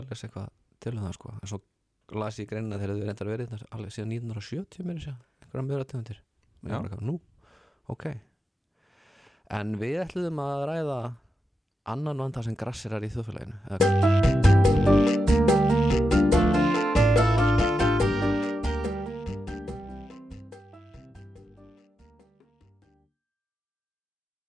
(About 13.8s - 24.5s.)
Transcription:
Already playing: G2
13.81 G4 G5 G6, muted nylon-string guitar stroke, cowbell, long guiro, maracas
14.02 E4 E5 E6, maracas
14.23 C3 E3 G3 C4 E4, cowbell, short guiro, maracas
14.43 G2 E3 G3 C4 E4 G4 G5 G6, cowbell, short guiro, maracas
14.63 G1 D3 G3 A#3 D4 G4, cowbell, long guiro, maracas
14.75 G1
14.85 G3 A#3 D4 G4 D5 D6, maracas
15.07 cowbell, short guiro, maracas
15.27 D2 A#3 A#4 A#5, short guiro, maracas
15.48 G3 G4 G5, muted nylon-string guitar stroke, cowbell, long guiro, maracas
15.69 A#3 A#4 A#5, maracas
15.90 C2 G3 A#3 D4 G4, cowbell, short guiro, maracas
16.11 D2 G3 A#3 D4 F4 G4 F5 F6, cowbell, short guiro, maracas
16.32 D2 D3 F3 A3 D4 F4 F5, cowbell, long guiro, maracas
16.42 D2
16.53 A3 C4 D4 F4, maracas
16.74 A3 A4 A5, cowbell, short guiro, maracas
16.95 A1 D4 F4, cowbell, short guiro, maracas
17.16 E4 F4 A4 F5 F6, muted nylon-string guitar stroke, cowbell, long guiro, maracas
17.37 D4 F4 A4 D5 D6, maracas
17.58 D3 A3 D4 F4 A4, cowbell, short guiro, maracas
17.79 A1 A3 D4 F4 G4 A4 G5 G6, cowbell, short guiro, maracas
18.00 G1 D3 G3 A#3 D4 G4 A#4, cowbell, long guiro, maracas
18.10 G1
18.21 G3 A#3 D4 G4 D5 D6, maracas
18.43 cowbell, short guiro, maracas
18.63 D2 A#3 G4 A#4 A#5, short guiro, maracas
18.84 G3 G4 G5, muted nylon-string guitar stroke, cowbell, long guiro, maracas
19.06 A#3 A#4 A#5, maracas
19.26 G2 G3 A#3 D4 G4, cowbell, short guiro, maracas
19.47 D2 G3 A#3 D4 G4 G5 G6, cowbell, short guiro, maracas
19.67 C2 C3 E3 G3 C4 E4 G4 G5, cowbell, long guiro, maracas
19.79 C2
19.89 E3 G3 C4 E4, maracas
20.10 C4 C5 C6, cowbell, short guiro, maracas
20.30 G2, cowbell, short guiro, maracas
20.52 G4 G5 G6, muted nylon-string guitar stroke, cowbell, long guiro, maracas
20.73 E4 E5 E6, maracas
20.93 C3 E3 G3 C4 E4, cowbell, short guiro, maracas
21.15 G2 E3 G3 C4 E4 G4 G5 G6, cowbell, short guiro, maracas
21.35 G1 D3 G3 A#3 D4 G4, cowbell, long guiro, maracas
21.46 G1
21.56 G3 A#3 D4 G4 D5 D6, maracas
21.77 cowbell, short guiro, maracas
21.99 D2 A#3 A#4 A#5, short guiro, maracas
22.19 G3 G4 G5, muted nylon-string guitar stroke, cowbell, high bongo, long guiro, maracas
22.40 A#3 A#4 A#5, high bongo, maracas
22.61 G2 G3 A#3 D4 G4, cowbell, low bongo, short guiro, maracas
22.82 D2 G3 A#3 D4 G4 G5 G6, cowbell, low bongo, short guiro, maracas

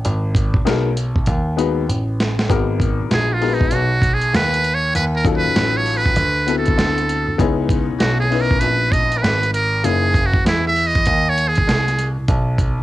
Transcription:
0.05 G#1, closed hi-hat
0.35 kick, closed hi-hat
0.54 B1, kick
0.65 B1 G#3 B3 D#4 F#4 A#4, snare, closed hi-hat
0.97 closed hi-hat
1.16 kick
1.26 D#2, kick, closed hi-hat
1.57 G#3 B3 D#4 F#4 B4, closed hi-hat
1.89 A1, closed hi-hat
2.20 snare, closed hi-hat
2.39 snare
2.48 G#1 G#3 B3 D#4 F#4 A#4, kick, closed hi-hat
2.80 kick, closed hi-hat
3.00 A#1
3.11 A#1 G#4, snare, closed hi-hat
3.33 F4
3.41 G#3 B3 D#4 F#4 A#4, open hi-hat
3.49 B4
3.54 D#4
3.61 kick
3.71 B1 F#4, closed hi-hat
4.02 kick, closed hi-hat
4.14 G#4
4.21 closed hi-hat
4.34 D#2 B4, snare, closed hi-hat
4.54 closed hi-hat
4.64 closed hi-hat
4.74 C#5
4.95 D#2 B4, closed hi-hat
5.16 A#4
5.24 F#3 C#4 D#4 F4 A4, kick, closed hi-hat
5.37 B4
5.45 A1
5.56 A1, snare, closed hi-hat
5.77 C#5
5.86 open hi-hat
5.97 B4
6.06 kick
6.16 D2, closed hi-hat
6.47 B3 C4 E4 F#4 A4, closed hi-hat
6.58 A4
6.66 kick, closed hi-hat
6.78 D2, snare, closed hi-hat
6.98 closed hi-hat
7.09 closed hi-hat
7.28 D2
7.38 C#2 B3 C#4 D#4 E4 G#4, kick, closed hi-hat
7.69 kick, closed hi-hat
7.89 B1
7.99 B1 F#4, snare, closed hi-hat
8.20 G#4
8.31 B3 C#4 D#4 E4 B4, open hi-hat
8.41 A#4
8.51 kick
8.60 A#1 B4, closed hi-hat
8.92 D#5, kick, closed hi-hat
9.12 closed hi-hat
9.18 A#4
9.22 G#1 B4, snare, closed hi-hat
9.43 closed hi-hat
9.54 A#4, closed hi-hat
9.84 F#1 A#3 C#4 D#4 E4 G#4, closed hi-hat
10.14 kick, closed hi-hat
10.26 F#4
10.34 E2, kick
10.45 E2 E4, snare, closed hi-hat
10.67 E5
10.76 open hi-hat
10.87 D#5
10.95 kick, closed hi-hat
11.06 D#2, kick, closed hi-hat
11.29 C#5
11.38 closed hi-hat
11.48 G#4
11.55 C2, kick, closed hi-hat
11.68 C2, snare, closed hi-hat
11.88 snare, closed hi-hat
11.99 closed hi-hat
12.18 C2
12.28 B1, kick, closed hi-hat
12.58 kick, closed hi-hat
12.79 D#2

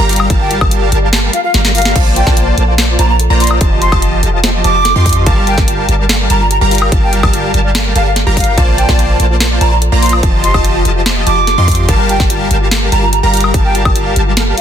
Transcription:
0.00 G1 G3 G4 A#4 F5 A#5
0.09 F4, closed hi-hat, open hi-hat
0.16 F5, closed hi-hat, high woodblock
0.30 G1 G3 F4 G4 A#4 F5 A5, kick, closed hi-hat
0.40 A#4 G5
0.51 F4, closed hi-hat
0.61 G1 G3 G4 A#4 F5 A5, kick, high woodblock
0.71 F4, closed hi-hat
0.82 F5
0.92 G1 G3 G4 A#4 F5 A5, closed hi-hat
1.03 D5
1.13 A4, snare, closed hi-hat
1.23 A#4
1.33 F4 F5, closed hi-hat
1.44 F4 F5
1.54 G1 G3 G4 A#4 F5 A#5, snare, closed hi-hat
1.65 A#4, snare
1.75 F4 F5, closed hi-hat, open hi-hat
1.82 F5, snare, closed hi-hat
1.96 A#1 A#3 F4 C5 D5 A5, kick, closed hi-hat, crash
2.06 D5
2.16 F4 G5, closed hi-hat
2.27 A#1 A#3 F4 C5 D5 A5, kick, snare
2.37 F4, closed hi-hat
2.47 A5
2.58 A#1 A#3 F4 A4 C5 D5 A5, closed hi-hat
2.68 F5
2.78 A#4, snare, closed hi-hat
2.89 D5
2.99 A#1 A#3 F4 C5 D5 A5 A#5, closed hi-hat
3.09 F4 A#5
3.20 A4, closed hi-hat
3.30 A#1 A#3 F4 C5 D5 A#5
3.40 F4 C6, closed hi-hat, open hi-hat
3.47 A5, closed hi-hat, high woodblock
3.61 F3 F4 G4 D#5 A5, kick, closed hi-hat
3.72 D#5
3.82 F4 C6, closed hi-hat
3.92 F1 F3 F4 G4 D#5 A5, kick, high woodblock
4.02 F4, closed hi-hat
4.13 A5
4.23 F1 F3 F4 G4 A4 D#5 A5, closed hi-hat
4.33 F5
4.44 C5, snare, closed hi-hat
4.54 D#5
4.64 F1 F3 F4 G4 D#5 A5 D6, closed hi-hat
4.75 F4
4.85 A4, snare, closed hi-hat
4.96 F2 F3 F4 G4 D#5 C6
5.06 F4, kick, closed hi-hat, open hi-hat
5.13 A5, closed hi-hat
5.26 G1 G3 F4 G4 A#4 F5 A5, kick, closed hi-hat
5.37 A#4
5.47 F4 G5, closed hi-hat
5.58 G1 G3 G4 A#4 F5 A5, kick, snare
5.68 F4, closed hi-hat
5.78 F5
5.89 G1 G3 G4 A#4 F5 A5, closed hi-hat
5.99 D5
6.09 A4, snare, closed hi-hat
6.20 A#4
6.30 G1 G3 F4 G4 A#4 F5 A5 A#5, closed hi-hat
6.41 F4 A#5
6.51 G4 A#5, closed hi-hat
6.61 G1 G3 G4 A#4 F5 A#5
6.71 F4, closed hi-hat, open hi-hat
6.78 F5, closed hi-hat, high woodblock
6.92 G1 G3 F4 G4 A#4 F5 A5, kick, closed hi-hat
7.03 A#4 G5
7.13 F4, closed hi-hat
7.23 G1 G3 G4 A#4 F5 A5, kick, high woodblock
7.33 F4, closed hi-hat
7.44 F5
7.54 G1 G3 G4 A#4 F5 A5, closed hi-hat
7.65 D5
7.75 A4, snare, closed hi-hat
7.85 A#4
7.95 G1 G3 G4 A4 A#4 F5 A5, closed hi-hat
8.06 G4 F5
8.16 G4, snare, closed hi-hat
8.27 G1 G3 F4 G4 A#4 F5 A#5
8.37 F5, kick, closed hi-hat, open hi-hat
8.44 F5, closed hi-hat
8.57 A#1 A#3 F4 C5 D5 A5, kick, closed hi-hat
8.68 D5
8.78 F4 G5, closed hi-hat
8.89 A#1 A#3 F4 C5 D5 A5, kick, snare
8.99 F4, closed hi-hat
9.10 A5
9.20 A#1 A#3 F4 A4 C5 D5 A5, closed hi-hat
9.30 F4
9.40 A#4, snare, closed hi-hat
9.51 D5
9.61 A#1 A#3 F4 C5 D5 A5 A#5, closed hi-hat
9.72 F4 A#5
9.82 A4, closed hi-hat
9.92 A#1 A#3 F4 C5 D5 A#5
10.02 F4 C6, closed hi-hat, open hi-hat
10.09 A5, closed hi-hat, high woodblock
10.23 F1 F3 F4 G4 D#5 A5, kick, closed hi-hat
10.34 D#5
10.44 F4 C6, closed hi-hat
10.54 F1 F3 F4 G4 D#5 A5, kick, high woodblock
10.65 F4, closed hi-hat
10.75 A5
10.85 F1 F3 F4 G4 A4 D#5 A5, closed hi-hat
10.96 F4
11.06 C5, snare, closed hi-hat
11.16 D#5
11.27 F1 F3 F4 G4 D#5 A5 D6, closed hi-hat
11.37 F4
11.47 A4, snare, closed hi-hat
11.58 F2 F3 F4 G4 D#5 C6
11.68 F4, kick, closed hi-hat, open hi-hat
11.75 A5, closed hi-hat
11.89 G1 G3 F4 G4 A#4 F5 A5, kick, closed hi-hat
11.99 A#4
12.09 F4 G5, closed hi-hat
12.20 G1 G3 G4 A#4 F5 A5, kick, snare
12.30 F4, closed hi-hat
12.41 F5
12.51 G1 G3 G4 A#4 F5 A5, closed hi-hat
12.61 F4
12.71 A4, snare, closed hi-hat
12.82 A#4
12.92 G1 G3 F4 G4 A#4 F5 A5 A#5, closed hi-hat
13.03 F4 A#5
13.13 G4 A#5, closed hi-hat
13.23 G1 G3 G4 A#4 F5 A#5
13.33 F4, closed hi-hat, open hi-hat
13.41 F5, closed hi-hat, high woodblock
13.54 G1 G3 F4 G4 A#4 F5 A5, kick, closed hi-hat
13.65 A#4 G5
13.75 F4, closed hi-hat
13.85 G1 G3 G4 A#4 F5 A5, kick, high woodblock
13.96 F4, closed hi-hat
14.06 F5
14.16 G1 G3 G4 A#4 F5 A5, closed hi-hat
14.27 F4
14.37 A4, snare, closed hi-hat
14.47 A#4

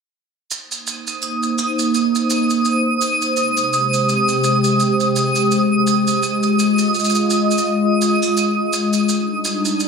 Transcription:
0.50 A#3 D#4 C5 D#6, shaker
0.71 shaker
0.87 shaker
1.07 shaker
1.22 shaker
1.43 shaker
1.58 shaker
1.79 shaker
1.94 shaker
2.15 shaker
2.30 shaker
2.50 shaker
2.65 shaker
3.01 shaker
3.22 shaker
3.36 C3 G#3 G4, shaker
3.57 shaker
3.73 shaker
3.94 shaker
4.09 shaker
4.28 shaker
4.44 shaker
4.64 shaker
4.80 shaker
5.00 shaker
5.16 shaker
5.36 shaker
5.51 shaker
5.87 shaker
6.07 shaker
6.22 F4 D#5, shaker
6.43 shaker
6.59 shaker
6.78 shaker
6.95 shaker
6.99 shaker
7.05 shaker
7.10 shaker
7.15 shaker
7.30 shaker
7.51 shaker
7.58 shaker
8.02 shaker
8.23 shaker
8.37 shaker
8.73 shaker
8.93 shaker
9.07 G3 D4 D#4, shaker
9.45 shaker
9.65 shaker
9.80 shaker

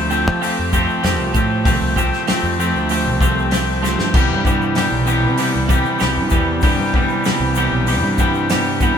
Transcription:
Already playing: D2 A3 C4 G4
0.10 F3 A3 C4 G4, shaker
0.28 F3
0.41 F3 A3 C4 G4, open hi-hat, shaker
0.59 F2
0.72 F3 A3 C4 G4, kick, shaker
0.89 shaker
1.03 F2 F3 A3 C4 G4, snare, open hi-hat, shaker
1.19 C2
1.34 A2 F3 A3 C4 G4, kick, shaker
1.64 C2 F3 A3 C4 G4, kick, open hi-hat, shaker
1.82 C2
1.96 F3 A3 C4 G4, kick, shaker
2.13 snare, shaker
2.27 F3 A3 C4 G4, snare, open hi-hat, shaker
2.43 F2
2.58 F3 A3 C4 G4, shaker
2.75 D2, shaker
2.89 F3 A3 C4 G4, open hi-hat, shaker
3.06 C2
3.19 F3 A3 C4 G4, kick, shaker
3.38 shaker
3.50 F3 A3 C4 G4, snare, open hi-hat, shaker
3.82 F3 A3 C4 G4, snare, shaker
3.99 G2, snare, shaker
4.14 C2 C3 E3 G3 B3 G4, kick, crash, shaker
4.31 G2
4.44 C3 E3 G3 B3 G4, kick, shaker
4.62 shaker
4.75 C3 E3 G3 B3 G4, snare, open hi-hat, shaker
4.92 B1
5.06 C3 E3 G3 B3 G4, shaker
5.24 C3
5.37 C3 E3 G3 B3 G4, open hi-hat, shaker
5.55 C2
5.68 C3 E3 G3 B3 G4, kick, shaker
5.84 shaker
5.98 C2 C3 E3 G3 B3 G4, snare, open hi-hat, shaker
6.17 G2
6.29 E2 C3 E3 G3 B3 G4, kick, shaker
6.61 G2 C3 E3 G3 B3 G4, kick, open hi-hat, shaker
6.79 G2
6.92 C3 E3 G3 B3 G4, kick
7.09 shaker
7.23 C3 E3 G3 B3 G4, snare, open hi-hat, shaker
7.40 C2
7.55 C3 E3 G3 B3 G4, shaker
7.72 B1
7.86 C3 E3 G3 B3 G4, open hi-hat, shaker
8.03 G2
8.18 C3 E3 G3 B3 G4, kick, shaker
8.34 shaker
8.49 C3 E3 G3 B3 G4, snare, open hi-hat, shaker
8.80 C3 E3 G3 B3 G4, kick, shaker

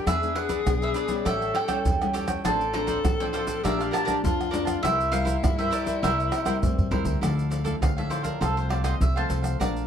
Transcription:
0.07 E2 E3 B3 D4 G#4 B4 E5, pandeiro, tamborim, shaker, surdo
0.23 B3 D4 G#4, pandeiro, shaker
0.35 D4 G#4 B4 E5 F#5, pandeiro
0.49 D4 G#4 B4 E5, pandeiro, shaker, surdo
0.66 B1 B2 B3 D4 G#4, pandeiro, tamborim, shaker, surdo
0.82 G#4 B4 E5, pandeiro, shaker
0.94 D4 G#4 B4 D5 E5, pandeiro, shaker
1.08 G3 C#4 E4 G#4 B4 E5, pandeiro, shaker, surdo
1.25 A1 A2 G4 A4 C#5 E5 G5, pandeiro, tamborim, shaker, surdo
1.41 A4 C#5 G5, pandeiro, shaker
1.54 G4 A4 C#5 G5, pandeiro, tamborim
1.68 G3 C#4 E4 G4 A4 C#5 G5, pandeiro, tamborim, shaker, surdo
1.85 E2 E3, pandeiro, shaker, surdo
2.01 G3 C#4 E4, pandeiro, tamborim, shaker
2.13 G4 A4 C#5 G5, pandeiro, shaker
2.28 A4 C#5 G5, pandeiro, tamborim, shaker, surdo
2.45 A1 A2 F3 C4 D4 F4 A4 C5 D5 A5, pandeiro, tamborim, shaker, surdo
2.61 pandeiro, shaker
2.73 F3 C4 D4 F4 A4 C5 D5 A#5, pandeiro
2.87 F4 A4 C5 D5, pandeiro, shaker, surdo
3.05 A1 A2, pandeiro, tamborim, shaker, surdo
3.20 F3 C4 D4 A4 C5 D5 G5, pandeiro, shaker
3.33 F4 A4 C5 D5 F5, pandeiro, shaker
3.47 A4 C5 D5, pandeiro, shaker, surdo
3.63 A#1 A#2 F3 A3 D4 G4 A#4 D5 E5 F5 A5, pandeiro, tamborim, shaker, surdo
3.79 D5 F5 A5, pandeiro, shaker
3.91 A#4 D5 F5 A5, pandeiro, tamborim, shaker
4.05 F3 A3 D4 A#4 D5 F5 A5, pandeiro, tamborim, shaker, surdo
4.24 F2 F4, pandeiro, shaker, surdo
4.41 pandeiro, tamborim, shaker
4.51 F3 A3 D4 A#4 D5 F5 A5, pandeiro, shaker
4.65 D5 F5 A5, pandeiro, tamborim, shaker, surdo
4.83 C2 C3 G3 A#3 E4 A#4 C5 E5, pandeiro, tamborim, shaker, surdo
5.00 pandeiro, shaker
5.11 G3 A#3 E4 A#4 C5 E5 F5, pandeiro, shaker
5.25 E4 A#4 C5 E5, pandeiro, shaker, surdo
5.43 G2, pandeiro, tamborim, shaker, surdo
5.58 G3 A#3 E4 A#4 C5 E5, pandeiro, shaker
5.71 E4 A#4 C5 D5 E5, pandeiro, shaker
5.85 A#4 C5 E5, pandeiro, shaker, surdo
6.02 C2 C3 G3 A#3 E4 A#4 C5 E5, pandeiro, tamborim, shaker, surdo
6.19 A#4 C5 E5, pandeiro, shaker
6.31 E4 A#4 C5 E5, pandeiro, tamborim, shaker
6.45 G3 A#3 E4 A#4 C5 E5, pandeiro, tamborim, shaker, surdo
6.63 G2 A2 C4, surdo, pandeiro, shaker
6.78 G2, surdo, pandeiro, shaker
6.91 E2 G3 A#3 E4 A#4 C5 E5, pandeiro, surdo
7.04 D2 A#4 C5 E5, pandeiro, shaker, surdo
7.21 D2 D3 F3 A3 E4 A4 D5 F5, pandeiro, tamborim, shaker, surdo
7.39 pandeiro, shaker
7.50 E4 A4 D5 F5, pandeiro, shaker
7.64 F3 A3 E4 A4 D5 F5, pandeiro, shaker, surdo
7.81 D2 A2 F5, pandeiro, tamborim, shaker, surdo
7.97 F3 A3 E4 A4 D5 E5 F5, pandeiro, shaker
8.10 E4 A4 C5 D5 F5, pandeiro, shaker, surdo
8.23 A4 A#4 D5 F5, pandeiro, shaker, surdo
8.41 C2 C3 F3 A3 C4 F4 A4 C5 F5, pandeiro, tamborim, shaker, surdo
8.57 C5, pandeiro, shaker
8.69 F3 A3 C4 F4 A4 C5 D5 F5, pandeiro, tamborim
8.84 F4 A4 C5 D#5 F5, pandeiro, tamborim, shaker, surdo
9.01 C2 C3 E5, pandeiro, shaker, surdo
9.16 F3 A3 C4 A4 C5 F5 A5, pandeiro, tamborim, shaker
9.29 C2 F4 A4 C5 F5, pandeiro, shaker
9.42 A4 C5 F5, pandeiro, tamborim, shaker, surdo
9.60 A#1 A#2 F3 A3 D4 A#4 D5 F5 A5, pandeiro, tamborim, shaker, surdo
9.76 pandeiro, shaker

